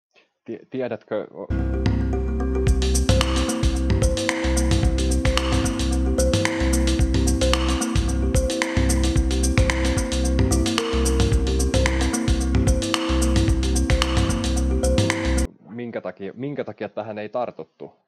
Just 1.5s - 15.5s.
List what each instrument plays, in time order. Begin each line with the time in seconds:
Already playing: sub bass C2
1.59 kalimba C4
1.74 kalimba G4
1.86 kalimba A#3, mid tom
2.01 kalimba C4
2.13 kalimba G4
2.28 kalimba A#3
2.40 kalimba C4
2.55 kalimba G4
2.67 sub bass C2, kalimba C4, kick, cabasa
2.82 kalimba G4, open hi-hat
2.94 kalimba C4, cabasa
3.09 sub bass C2, kalimba C5, mid tom, open hi-hat, cabasa
3.21 kalimba E4, finger snap, cabasa
3.36 kalimba C4, open hi-hat, cabasa
3.48 kalimba A#3, cabasa
3.63 sub bass C2, kalimba C4, kick, open hi-hat, cabasa
3.75 kalimba C4, cabasa
3.90 kalimba G4, mid tom
4.02 sub bass C2, kalimba C5, kick, cabasa
4.17 kalimba E4, open hi-hat, cabasa
4.29 kalimba E4, finger snap, cabasa
4.44 sub bass C2, kalimba C4, open hi-hat
4.56 kalimba A#3, cabasa
4.71 kalimba E4, mid tom, open hi-hat, cabasa
4.83 sub bass C2, kalimba C4, kick, cabasa
4.98 kalimba G4, open hi-hat, cabasa
5.10 kalimba C4, cabasa
5.25 sub bass C2, kalimba C5, finger snap, kick, open hi-hat, cabasa
5.37 kalimba E4, finger snap, cabasa
5.52 kalimba C4, mid tom, open hi-hat, cabasa
5.64 kalimba A#3, kick, cabasa
5.79 sub bass C2, kalimba C4, open hi-hat, cabasa
5.91 kalimba C4, cabasa
6.06 kalimba G4
6.18 sub bass C2, kalimba C5, cabasa
6.33 kalimba E4, mid tom, open hi-hat, cabasa
6.45 kalimba E4, finger snap, cabasa
6.60 sub bass C2, kalimba C4, open hi-hat
6.73 kalimba A#3, cabasa
6.87 kalimba E4, open hi-hat, cabasa
6.99 sub bass C2, kalimba C4, kick, cabasa
7.14 kalimba G4, mid tom, open hi-hat
7.27 kalimba C4, cabasa
7.41 sub bass C2, kalimba C5, open hi-hat, cabasa
7.53 kalimba E4, finger snap, cabasa
7.68 kalimba C4, open hi-hat, cabasa
7.80 kalimba A#3, cabasa
7.95 sub bass C2, kalimba C4, kick, mid tom, open hi-hat, cabasa
8.08 kalimba C4, cabasa
8.22 kalimba G4
8.34 sub bass C2, kalimba C5, kick, cabasa
8.50 kalimba E4, open hi-hat, cabasa
8.62 kalimba E4, finger snap, cabasa
8.76 sub bass C2, kalimba C4, mid tom, open hi-hat
8.89 kalimba A#3, cabasa
9.04 kalimba E4, open hi-hat, cabasa
9.16 sub bass C2, kalimba C4, kick, cabasa
9.31 kalimba G4, open hi-hat, cabasa
9.43 kalimba C4, cabasa
9.58 sub bass C2, kalimba C5, finger snap, kick, mid tom, open hi-hat, cabasa
9.70 kalimba E4, finger snap, cabasa
9.85 kalimba C4, open hi-hat, cabasa
9.97 kalimba A#3, kick, cabasa
10.12 sub bass C2, kalimba C4, open hi-hat, cabasa
10.24 kalimba C4, cabasa
10.39 kalimba G4, mid tom
10.51 sub bass C2, kalimba E4, cabasa
10.66 kalimba A#3, open hi-hat, cabasa
10.78 kalimba A#4, finger snap, cabasa
10.93 sub bass C2, kalimba A#3, open hi-hat
11.05 kalimba C#4, cabasa
11.20 kalimba C#4, mid tom, open hi-hat, cabasa
11.32 sub bass C2, kalimba C4, kick, cabasa
11.47 kalimba G4, open hi-hat
11.59 kalimba C4, cabasa
11.74 sub bass C2, kalimba C5, mid tom, open hi-hat, cabasa
11.86 kalimba E4, finger snap, cabasa
12.01 kalimba C4, open hi-hat, cabasa
12.13 kalimba A#3, cabasa
12.28 sub bass C2, kalimba C4, kick, open hi-hat, cabasa
12.40 kalimba C4, cabasa
12.55 kalimba G4, mid tom
12.67 sub bass C2, kalimba C5, kick, cabasa
12.82 kalimba E4, open hi-hat, cabasa
12.94 kalimba E4, finger snap, cabasa
13.09 sub bass C2, kalimba C4, open hi-hat
13.21 kalimba A#3, cabasa
13.36 kalimba E4, mid tom, open hi-hat, cabasa
13.48 sub bass C2, kalimba C4, kick, cabasa
13.63 kalimba G4, open hi-hat, cabasa
13.75 kalimba C4, cabasa
13.90 sub bass C2, kalimba C5, finger snap, kick, open hi-hat, cabasa
14.02 kalimba E4, finger snap, cabasa
14.17 kalimba C4, mid tom, open hi-hat, cabasa
14.29 kalimba A#3, kick, cabasa
14.44 sub bass C2, kalimba C4, open hi-hat, cabasa
14.56 kalimba C4, cabasa
14.71 kalimba G4
14.83 sub bass C2, kalimba C5, cabasa
14.98 kalimba E4, mid tom, open hi-hat, cabasa
15.10 kalimba E4, finger snap, cabasa
15.25 sub bass C2, kalimba C4, open hi-hat
15.37 kalimba A#3, cabasa